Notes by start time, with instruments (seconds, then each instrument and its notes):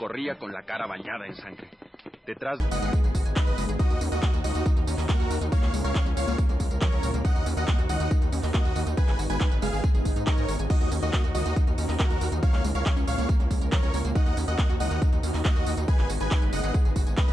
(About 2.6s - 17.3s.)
Already playing: analog synth pad G#3 B3 D#4
2.61 analog synth bass G#1, synth pluck B4, closed hi-hat, tambourine
2.71 analog synth bass F#1, synth pluck G#3, supersaw synth D#5 F#5, open hi-hat, tambourine
2.82 analog synth bass G#1, synth pluck G#4, closed hi-hat, tambourine
2.93 synth pluck G#4, kick, closed hi-hat, tambourine
3.04 analog synth bass G#1, synth pluck G#4, closed hi-hat, tambourine
3.15 analog synth bass G#1, synth pluck F#4, kick, open hi-hat, tambourine
3.25 analog synth bass G#1, synth pluck G#5, closed hi-hat, tambourine
3.36 synth pluck D#4, supersaw synth B4 D#5, kick, clap, closed hi-hat, tambourine
3.47 analog synth bass G#1, synth pluck B4, closed hi-hat, tambourine
3.58 analog synth bass F#1, synth pluck G#3, open hi-hat, tambourine
3.69 analog synth bass G#1, synth pluck G#4, closed hi-hat, tambourine
3.79 analog synth pad D#3 D#4 F#4 A#4, synth pluck D#4, supersaw synth F#4 D#5, kick, closed hi-hat, tambourine
3.90 analog synth bass D#2, synth pluck D#4, closed hi-hat, tambourine
4.01 analog synth bass D#2, synth pluck C#4, open hi-hat, tambourine
4.12 analog synth bass D#2, supersaw synth F#4 D#5, synth pluck D#5, closed hi-hat, tambourine
4.23 synth pluck A#3, kick, clap, closed hi-hat, tambourine
4.33 analog synth bass D#2, synth pluck F#4, closed hi-hat, tambourine
4.44 analog synth bass C#2, synth pluck D#3, supersaw synth F#4 D#5, open hi-hat, tambourine
4.55 analog synth bass D#2, synth pluck D#4, closed hi-hat, tambourine
4.66 synth pluck D#4, kick, closed hi-hat, tambourine
4.77 analog synth bass D#2, synth pluck D#4, closed hi-hat, tambourine
4.87 analog synth bass D#2, synth pluck C#4, open hi-hat, tambourine
4.98 analog synth bass D#2, synth pluck D#5, clap, open hi-hat, tambourine
5.09 synth pluck A#3, supersaw synth F#4 A#4, kick, clap, tambourine
5.20 analog synth bass D#2, synth pluck F#4, closed hi-hat, tambourine
5.30 analog synth bass D#2, synth pluck D#3, open hi-hat, tambourine
5.41 analog synth bass D#2, synth pluck D#4, closed hi-hat, tambourine
5.52 analog synth pad C#3 C#4 F4, synth pluck A#3, supersaw synth C#5 F5, kick, closed hi-hat, tambourine
5.63 analog synth bass C#2, synth pluck A#3, clap, closed hi-hat, tambourine
5.74 analog synth bass C#2, synth pluck G#3, open hi-hat, tambourine
5.84 analog synth bass C#2, synth pluck A#4, supersaw synth C#5 F5, closed hi-hat, tambourine
5.95 synth pluck F3, kick, clap, closed hi-hat, tambourine
6.06 analog synth bass C#2, synth pluck C#4, closed hi-hat, tambourine
6.17 analog synth bass C#2, synth pluck A#2, supersaw synth C#5 F5, open hi-hat, tambourine
6.28 analog synth bass C#2, synth pluck A#3, closed hi-hat, tambourine
6.38 synth pluck A#3, kick, closed hi-hat, tambourine
6.49 analog synth bass C#2, synth pluck A#3, closed hi-hat, tambourine
6.60 analog synth bass C#2, synth pluck G#3, kick, open hi-hat, tambourine
6.71 analog synth bass C#2, synth pluck A#4, closed hi-hat, tambourine
6.81 synth pluck F3, supersaw synth A#4 C#5, kick, clap, closed hi-hat, tambourine
6.92 analog synth bass C#2, synth pluck C#4, closed hi-hat, tambourine
7.03 analog synth bass C#2, synth pluck A#2, open hi-hat, tambourine
7.14 analog synth bass C#2, synth pluck A#3, closed hi-hat, tambourine
7.24 analog synth pad D#3 D#4 F#4, synth pluck D#4, supersaw synth D#5 F#5, kick, closed hi-hat, tambourine
7.35 analog synth bass D#2, synth pluck D#4, closed hi-hat, tambourine
7.46 analog synth bass D#2, synth pluck C#4, open hi-hat, tambourine
7.57 analog synth bass D#2, synth pluck D#5, supersaw synth D#5 F#5, closed hi-hat, tambourine
7.68 synth pluck A#3, kick, clap, closed hi-hat, tambourine
7.78 analog synth bass D#2, synth pluck F#4, closed hi-hat, tambourine
7.89 analog synth bass C#2, synth pluck D#3, supersaw synth D#5 F#5, open hi-hat, tambourine
8.00 analog synth bass D#2, synth pluck D#4, closed hi-hat, tambourine
8.11 synth pluck D#4, kick, closed hi-hat, tambourine
8.22 analog synth bass D#2, synth pluck D#4, closed hi-hat, tambourine
8.32 analog synth bass D#2, synth pluck C#4, open hi-hat, tambourine
8.43 analog synth bass D#2, synth pluck D#5, clap, open hi-hat, tambourine
8.54 synth pluck A#3, supersaw synth F#4 D#5, kick, clap, tambourine
8.65 analog synth bass D#2, synth pluck F#4, closed hi-hat, tambourine
8.76 analog synth bass D#2, synth pluck D#3, open hi-hat, tambourine
8.86 analog synth bass D#2, synth pluck D#4, closed hi-hat, tambourine
8.97 analog synth pad G#3 B3, synth pluck G#4, supersaw synth B4 G#5, kick, closed hi-hat, tambourine
9.08 analog synth bass G#1, synth pluck G#4, clap, closed hi-hat, tambourine
9.19 analog synth bass G#1, synth pluck F#4, open hi-hat, tambourine
9.30 analog synth bass G#1, supersaw synth B4 G#5, synth pluck G#5, closed hi-hat, tambourine
9.41 synth pluck D#4, kick, clap, closed hi-hat, tambourine
9.51 analog synth bass G#1, synth pluck B4, closed hi-hat, tambourine
9.62 analog synth bass F#1, synth pluck G#3, supersaw synth G#4 F5, open hi-hat, tambourine
9.73 analog synth bass G#1, synth pluck G#4, open hi-hat, tambourine
9.84 synth pluck G#4, kick, closed hi-hat, tambourine, swell
9.95 analog synth bass G#1, synth pluck G#4, closed hi-hat, tambourine
10.05 analog synth bass G#1, synth pluck G#4, kick, open hi-hat, tambourine
10.16 analog synth bass G#2, synth pluck D#4, closed hi-hat, tambourine
10.27 synth pluck D#4, supersaw synth A#4 C#5, kick, clap, closed hi-hat, tambourine
10.38 analog synth bass G#2, synth pluck D#5, closed hi-hat, tambourine
10.48 analog synth bass G#1, synth pluck G#3, open hi-hat, tambourine
10.59 analog synth bass G#1, synth pluck G#5, closed hi-hat, tambourine
10.70 analog synth pad D#3 D#4 F#4 A#4, synth pluck D#4, supersaw synth F#4 D#5, kick, closed hi-hat, tambourine, crash
10.81 analog synth bass D#2, synth pluck D#4, closed hi-hat, tambourine
10.92 analog synth bass D#2, synth pluck C#4, open hi-hat, tambourine
11.02 analog synth bass D#2, supersaw synth F#4 D#5, synth pluck D#5, closed hi-hat, tambourine
11.13 synth pluck A#3, kick, clap, closed hi-hat, tambourine
11.24 analog synth bass D#2, synth pluck F#4, closed hi-hat, tambourine
11.34 analog synth bass C#2, synth pluck D#3, supersaw synth F#4 D#5, open hi-hat, tambourine
11.46 analog synth bass D#2, synth pluck D#4, closed hi-hat, tambourine
11.56 synth pluck D#4, kick, closed hi-hat, tambourine
11.67 analog synth bass D#2, synth pluck D#4, closed hi-hat, tambourine
11.78 analog synth bass D#2, synth pluck C#4, open hi-hat, tambourine
11.89 analog synth bass D#2, synth pluck D#5, clap, open hi-hat, tambourine
11.99 synth pluck A#3, supersaw synth F#4 A#4, kick, clap, closed hi-hat, tambourine
12.10 analog synth bass D#2, synth pluck F#4, closed hi-hat, tambourine
12.21 analog synth bass D#2, synth pluck D#3, open hi-hat, tambourine
12.32 analog synth bass D#2, synth pluck D#4, closed hi-hat, tambourine
12.43 analog synth pad C#3 C#4 F4, synth pluck A#3, supersaw synth C#5 F5, kick, closed hi-hat, tambourine
12.53 analog synth bass C#2, synth pluck A#3, clap, closed hi-hat, tambourine
12.64 analog synth bass C#2, synth pluck G#3, open hi-hat, tambourine
12.75 analog synth bass C#2, synth pluck A#4, supersaw synth C#5 F5, closed hi-hat, tambourine
12.86 synth pluck F3, kick, clap, closed hi-hat, tambourine
12.96 analog synth bass C#2, synth pluck C#4, closed hi-hat, tambourine
13.07 analog synth bass C#2, synth pluck A#2, supersaw synth C#5 F5, open hi-hat, tambourine
13.18 analog synth bass C#2, synth pluck A#3, closed hi-hat, tambourine
13.29 synth pluck A#3, kick, closed hi-hat, tambourine
13.40 analog synth bass C#2, synth pluck A#3, closed hi-hat, tambourine
13.51 analog synth bass C#2, synth pluck G#3, kick, open hi-hat, tambourine
13.61 analog synth bass C#2, synth pluck A#4, closed hi-hat, tambourine
13.72 synth pluck F3, supersaw synth A#4 C#5, kick, clap, closed hi-hat, tambourine
13.83 analog synth bass C#2, synth pluck C#4, closed hi-hat, tambourine
13.94 analog synth bass C#2, synth pluck A#2, open hi-hat, tambourine
14.05 analog synth bass C#2, synth pluck A#3, closed hi-hat, tambourine
14.15 analog synth pad D#3 D#4 F#4 A#4, synth pluck D#4, supersaw synth D#5 F#5, kick, closed hi-hat, tambourine
14.26 analog synth bass D#2, synth pluck D#4, closed hi-hat, tambourine
14.37 analog synth bass D#2, synth pluck C#4, open hi-hat, tambourine
14.48 analog synth bass D#2, supersaw synth D#5 F#5, synth pluck D#5, closed hi-hat, tambourine
14.59 synth pluck A#3, kick, clap, closed hi-hat, tambourine
14.69 analog synth bass D#2, synth pluck F#4, closed hi-hat, tambourine
14.80 analog synth bass C#2, synth pluck D#3, supersaw synth D#5 F#5, open hi-hat, tambourine
14.91 analog synth bass D#2, synth pluck D#4, closed hi-hat, tambourine
15.02 synth pluck D#4, kick, closed hi-hat, tambourine
15.13 analog synth bass D#2, synth pluck D#4, closed hi-hat, tambourine
15.23 analog synth bass D#2, synth pluck C#4, open hi-hat, tambourine
15.34 analog synth bass D#2, synth pluck D#5, clap, open hi-hat, tambourine
15.45 synth pluck A#3, supersaw synth F#4 D#5, kick, clap, closed hi-hat, tambourine
15.56 analog synth bass D#2, synth pluck F#4, closed hi-hat, tambourine
15.66 analog synth bass D#2, synth pluck D#3, open hi-hat, tambourine
15.77 analog synth bass D#2, synth pluck D#4, closed hi-hat, tambourine
15.88 analog synth pad G#3 B3, synth pluck G#4, supersaw synth B4 G#5, kick, closed hi-hat, tambourine
15.99 analog synth bass G#1, synth pluck G#4, clap, closed hi-hat, tambourine
16.10 analog synth bass G#1, synth pluck F#4, open hi-hat, tambourine
16.20 analog synth bass G#1, supersaw synth B4 G#5, synth pluck G#5, closed hi-hat, tambourine
16.31 synth pluck D#4, kick, clap, closed hi-hat, tambourine
16.42 analog synth bass G#1, synth pluck B4, closed hi-hat, tambourine
16.53 analog synth bass F#1, synth pluck G#3, supersaw synth D#5 F#5, open hi-hat, tambourine
16.64 analog synth bass G#1, synth pluck G#4, closed hi-hat, tambourine
16.74 synth pluck G#4, kick, closed hi-hat, tambourine
16.85 analog synth bass G#1, synth pluck G#4, closed hi-hat, tambourine
16.96 analog synth bass G#1, synth pluck F#4, kick, open hi-hat, tambourine
17.07 analog synth bass G#1, synth pluck G#5, closed hi-hat, tambourine
17.17 synth pluck D#4, supersaw synth B4 D#5, kick, clap, closed hi-hat, tambourine
17.28 analog synth bass G#1, synth pluck B4, closed hi-hat, tambourine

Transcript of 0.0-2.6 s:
corría con la cara bañada en sangre. Detrás